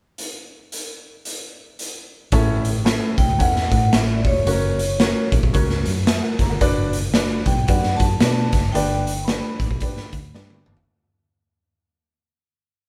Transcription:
0.18 closed hi-hat medium
0.72 closed hi-hat medium
1.25 closed hi-hat medium
1.79 closed hi-hat medium
2.32 2.98 A1 medium
2.32 3.14 A2 medium
2.32 2.67 C#4 loud
2.32 2.67 E4 medium
2.32 2.67 A4 medium
2.32 2.67 C#5 loud
2.32 kick loud
2.32 closed hi-hat loud
2.65 closed hi-hat medium
2.85 3.20 C#4 medium
2.85 3.20 E4 medium
2.85 3.20 A4 medium
2.85 3.21 C#5 medium
2.85 snare loud
2.85 closed hi-hat medium
3.18 3.28 B1 medium
3.18 3.40 G5 loud
3.18 kick medium
3.18 closed hi-hat medium
3.28 3.40 C#2 medium
3.39 3.68 E2 medium
3.39 3.74 C#4 medium
3.39 3.74 E4 medium
3.39 3.74 A4 medium
3.39 3.74 C#5 medium
3.39 3.95 F#5 medium
3.39 kick medium
3.39 closed hi-hat medium
3.56 snare soft
3.71 3.91 A2 loud
3.71 kick medium
3.71 closed hi-hat medium
3.92 4.22 A1 medium
3.92 4.28 C#4 medium
3.92 4.27 E4 medium
3.92 4.28 A4 medium
3.92 4.28 C#5 medium
3.92 4.18 E5 medium
3.92 snare loud
3.92 closed hi-hat medium
4.16 4.25 D5 medium
4.24 4.44 E1 medium
4.24 5.29 C#5 medium
4.24 kick medium
4.24 open hi-hat soft
4.46 5.13 F#1 loud
4.46 4.81 C#4 medium
4.46 4.81 F#4 medium
4.46 4.82 A#4 medium
4.46 4.82 C#5 medium
4.46 closed hi-hat loud
4.79 closed hi-hat medium
5.00 5.35 C#4 medium
5.00 5.36 F#4 medium
5.00 5.36 A#4 medium
5.00 5.36 C#5 medium
5.00 snare loud
5.00 closed hi-hat medium
5.32 5.42 A#1 medium
5.32 kick medium
5.32 closed hi-hat medium
5.43 5.53 B1 medium
5.43 kick medium
5.53 5.82 C#2 medium
5.53 5.88 C#4 medium
5.53 5.88 F#4 medium
5.53 5.88 A#4 medium
5.53 5.89 C#5 medium
5.53 kick medium
5.53 closed hi-hat medium
5.70 snare soft
5.86 6.20 F#2 medium
5.86 closed hi-hat medium
6.07 6.23 E5 medium
6.07 snare loud
6.07 closed hi-hat medium
6.23 6.39 A#4 medium
6.23 6.38 F#5 medium
6.39 6.49 F#1 medium
6.39 6.51 C#5 medium
6.39 6.50 A#5 medium
6.39 kick medium
6.39 snare soft
6.39 closed hi-hat medium
6.50 6.60 G1 medium
6.50 6.76 A#4 medium
6.50 6.75 F#5 medium
6.61 7.43 F#1 loud
6.61 6.96 D4 loud
6.61 6.96 F#4 loud
6.61 6.96 B4 medium
6.61 6.96 D5 loud
6.61 kick loud
6.61 closed hi-hat medium
6.93 closed hi-hat medium
7.14 7.49 D4 medium
7.14 7.49 F#4 medium
7.14 7.50 B4 medium
7.14 7.49 D5 medium
7.14 snare medium
7.14 closed hi-hat medium
7.46 7.65 B1 medium
7.46 7.69 G5 medium
7.46 kick medium
7.46 closed hi-hat medium
7.67 7.96 F#2 medium
7.67 8.02 D4 medium
7.67 8.02 F#4 medium
7.67 8.03 B4 medium
7.67 8.03 D5 medium
7.67 8.00 F#5 medium
7.67 kick medium
7.67 closed hi-hat medium
7.83 snare soft
7.97 8.19 F#2 medium
7.97 8.75 A5 medium
7.97 kick medium
7.97 closed hi-hat medium
8.20 8.49 B2 medium
8.20 8.56 D4 medium
8.20 8.56 F#4 medium
8.20 8.56 B4 medium
8.20 8.56 D5 medium
8.20 snare loud
8.20 closed hi-hat medium
8.53 8.72 F#1 medium
8.53 kick medium
8.53 snare soft
8.53 closed hi-hat medium
8.72 9.40 G1 loud
8.72 9.56 G2 medium
8.72 9.09 D4 medium
8.72 9.09 G4 medium
8.72 9.09 B4 medium
8.72 9.09 D5 loud
8.72 9.23 G5 medium
8.72 closed hi-hat loud
9.07 closed hi-hat medium
9.25 10.60 B5 medium
9.25 snare loud
9.25 closed hi-hat medium
9.29 9.63 D4 medium
9.29 9.63 G4 medium
9.29 9.63 B4 medium
9.29 9.63 D5 medium
9.60 9.69 A1 medium
9.60 kick loud
9.60 closed hi-hat medium
9.71 9.80 B1 medium
9.71 kick medium
9.80 10.16 D4 medium
9.80 10.16 G4 medium
9.80 10.16 B4 medium
9.80 10.16 D5 medium
9.80 kick medium
9.80 closed hi-hat medium
9.97 muted fingered electric bass stroke soft
9.97 snare soft
10.13 10.32 D2 medium
10.13 kick medium
10.13 closed hi-hat medium
10.35 10.62 G2 medium
10.35 10.69 D4 medium
10.35 10.69 G4 medium
10.35 10.69 B4 medium
10.35 10.69 D5 medium
10.35 snare medium
10.50 high tom medium
10.66 10.85 F#1 medium
10.66 mid tom medium
10.77 floor tom medium

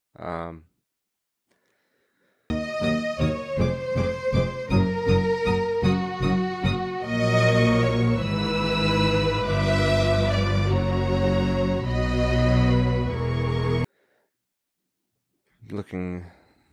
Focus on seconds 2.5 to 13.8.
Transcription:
2.50 3.18 D#5 medium
2.81 2.89 D#2 medium
2.81 2.90 F#3 soft
2.81 2.90 A#4 soft
2.81 2.90 D#6 soft
3.19 3.27 D#2 medium
3.19 3.28 D#2 medium
3.19 3.28 F#3 soft
3.19 3.28 A#4 soft
3.19 3.58 C#5 medium
3.19 3.29 D#6 soft
3.58 3.67 F1 medium
3.58 3.66 F2 medium
3.58 3.67 G#3 medium
3.58 3.67 G#4 medium
3.58 4.71 C5 medium
3.58 3.68 D6 soft
3.96 4.06 F1 medium
3.96 4.04 F2 medium
3.96 4.05 G#3 soft
3.96 4.06 G#4 soft
3.96 4.05 D6 soft
4.33 4.42 F1 medium
4.33 4.41 F2 medium
4.33 4.43 G#3 soft
4.33 4.43 G#4 soft
4.33 4.42 D6 soft
4.70 4.80 F#1 medium
4.70 4.78 F#2 medium
4.70 4.80 F#3 medium
4.70 5.81 A#4 loud
4.70 4.80 A#4 medium
4.70 4.79 D#6 soft
5.07 5.17 F#1 medium
5.07 5.15 F#2 medium
5.07 5.17 F#3 soft
5.07 5.17 A#4 soft
5.07 5.16 D#6 soft
5.45 5.55 F#1 medium
5.45 5.53 F#2 medium
5.45 5.54 F#3 soft
5.45 5.54 A#4 medium
5.45 5.54 D#6 medium
5.84 5.92 F#1 medium
5.84 5.92 F#2 medium
5.84 5.92 F#3 medium
5.84 7.05 F#4 medium
5.84 5.92 A#4 medium
5.84 5.92 D#6 medium
6.22 6.31 F#1 medium
6.22 6.31 F#2 medium
6.22 6.31 F#3 soft
6.22 6.30 A#4 soft
6.22 6.30 D#6 soft
6.63 6.73 F#1 medium
6.63 6.71 F#2 medium
6.63 6.71 F#3 medium
6.63 6.71 A#4 medium
6.63 6.73 D#6 medium
7.03 8.18 A#1 medium
7.03 8.17 A#2 medium
7.03 8.17 F#3 medium
7.03 8.17 A#4 medium
7.03 7.81 D#5 loud
7.03 8.18 C#6 medium
7.82 8.21 C#5 medium
8.21 9.45 G#1 medium
8.21 9.45 G#2 medium
8.21 9.48 E3 medium
8.21 9.47 B4 medium
8.21 10.69 B4 medium
8.21 9.48 E6 medium
9.47 10.67 G1 medium
9.47 10.67 G2 medium
9.47 10.66 F3 medium
9.47 10.30 E5 loud
9.47 10.67 D6 medium
10.30 10.69 D5 medium
10.68 11.87 F#1 medium
10.68 11.88 F#2 medium
10.68 11.86 F#3 medium
10.68 11.86 F#4 medium
10.68 11.87 C#5 medium
10.68 11.87 A#5 medium
11.87 13.09 B1 medium
11.87 13.10 B2 medium
11.87 13.10 F#3 soft
11.87 13.10 F#4 medium
11.87 12.69 D#5 medium
11.87 13.10 B5 soft
12.70 13.13 B4 medium
13.13 13.85 E1 soft
13.13 13.85 E2 soft
13.13 13.85 E3 soft
13.13 13.85 G#4 soft
13.13 13.85 A#4 medium
13.13 13.85 C#6 medium

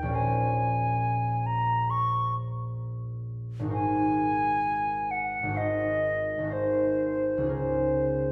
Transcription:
0.00 3.71 A#1 soft
0.00 0.12 D#2 soft
0.00 0.14 D#4 soft
0.00 3.14 F5 soft
0.00 0.17 G5 medium
0.05 3.73 C#4 soft
0.05 3.98 F4 soft
0.11 3.67 A#4 soft
0.11 3.69 C5 soft
0.15 1.48 G#5 medium
1.46 1.92 A#5 medium
1.90 2.35 C#6 medium
3.59 5.42 G#1 soft
3.59 5.44 D#4 soft
3.65 5.47 F#4 soft
3.65 5.51 A#4 soft
3.71 5.53 C5 soft
3.71 5.12 G#5 medium
5.11 5.59 F#5 soft
5.43 6.37 G#1 soft
5.43 6.41 D#4 soft
5.48 6.43 F#4 soft
5.48 6.46 A#4 soft
5.54 6.48 C5 soft
5.54 6.54 D#5 medium
6.38 7.50 G#1 soft
6.38 7.39 D#4 soft
6.45 7.53 F#4 soft
6.45 7.48 A#4 soft
6.50 7.55 C5 soft
6.50 7.51 C5 soft
7.38 8.31 C#2 soft
7.38 8.31 D#4 soft
7.43 8.31 F4 soft
7.43 8.31 G#4 soft
7.49 8.31 A#4 soft
7.49 8.31 C5 soft

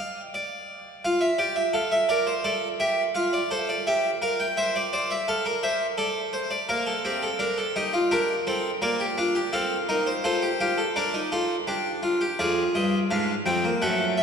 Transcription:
0.00 0.20 F5 medium
0.34 1.02 D5 medium
1.05 1.26 F4 medium
1.05 1.21 F5 medium
1.21 1.38 E5 medium
1.38 1.61 G4 medium
1.38 1.56 D5 medium
1.56 1.73 E5 medium
1.73 1.95 A4 medium
1.73 1.91 F5 medium
1.92 2.09 E5 medium
2.09 2.31 A#4 medium
2.09 2.26 D5 medium
2.27 2.44 C5 medium
2.44 2.66 A4 medium
2.44 2.66 D5 medium
2.80 3.02 G4 medium
2.80 3.02 E5 medium
3.15 3.37 F4 medium
3.15 3.32 F5 medium
3.33 3.50 D5 medium
3.51 3.73 A4 medium
3.51 3.68 C5 medium
3.69 3.86 D5 medium
3.87 4.09 G4 medium
3.87 4.09 E5 medium
4.22 4.44 A#4 medium
4.22 4.39 F5 medium
4.40 4.57 G5 medium
4.57 4.79 C5 medium
4.57 4.74 E5 medium
4.76 4.92 D5 medium
4.93 5.10 C5 medium
4.93 5.15 D5 medium
5.11 5.27 E5 medium
5.28 5.45 A4 medium
5.28 5.50 F5 medium
5.45 5.62 A#4 medium
5.63 5.85 C5 medium
5.63 5.85 E5 medium
5.98 6.66 A4 loud
5.98 6.20 D5 medium
6.33 6.50 C5 medium
6.51 6.68 D5 medium
6.69 6.91 A#3 medium
6.69 6.86 A#4 medium
6.69 8.07 F5 medium
6.87 7.04 A4 medium
7.05 7.27 C4 medium
7.05 7.22 G4 medium
7.23 7.40 A4 medium
7.39 7.62 D4 medium
7.39 7.57 A#4 medium
7.58 7.75 A4 medium
7.76 7.98 D#4 loud
7.76 7.93 G4 medium
7.93 8.11 F4 medium
8.11 8.33 D4 loud
8.11 8.33 G4 medium
8.11 8.80 A#4 medium
8.47 8.69 C4 medium
8.47 8.69 A4 medium
8.82 9.04 A#3 medium
8.82 8.99 A#4 medium
8.82 9.51 D5 medium
9.00 9.17 G4 medium
9.18 9.40 D4 medium
9.18 9.35 F4 medium
9.35 9.53 G4 medium
9.53 9.75 C4 medium
9.53 9.75 A4 medium
9.53 10.22 F5 medium
9.89 10.11 D#4 medium
9.89 10.06 A#4 medium
10.07 10.23 C5 medium
10.24 10.46 F4 medium
10.24 10.42 A4 medium
10.24 10.93 C5 medium
10.42 10.59 G4 medium
10.60 10.78 F4 medium
10.60 10.82 G4 medium
10.78 10.95 A4 medium
10.96 11.13 D4 medium
10.96 11.18 A#4 medium
10.96 12.35 D5 medium
11.14 11.31 D#4 medium
11.32 11.54 F4 medium
11.32 11.54 A4 medium
11.67 12.37 D4 medium
11.67 11.90 G4 medium
12.03 12.20 F4 medium
12.21 12.38 G4 medium
12.39 12.61 F2 medium
12.39 13.08 F4 medium
12.39 13.77 G#4 medium
12.39 12.61 D5 medium
12.75 12.97 G2 medium
12.75 12.97 D#5 medium
13.11 13.32 G#2 medium
13.11 13.32 D4 medium
13.11 13.32 F5 medium
13.46 13.68 F2 medium
13.46 13.63 C4 medium
13.46 13.68 G5 medium
13.64 13.81 A#3 medium
13.82 14.23 F#2 medium
13.82 14.23 A3 medium
13.82 14.23 A4 medium
13.82 14.03 F#5 medium
14.17 14.23 E5 medium

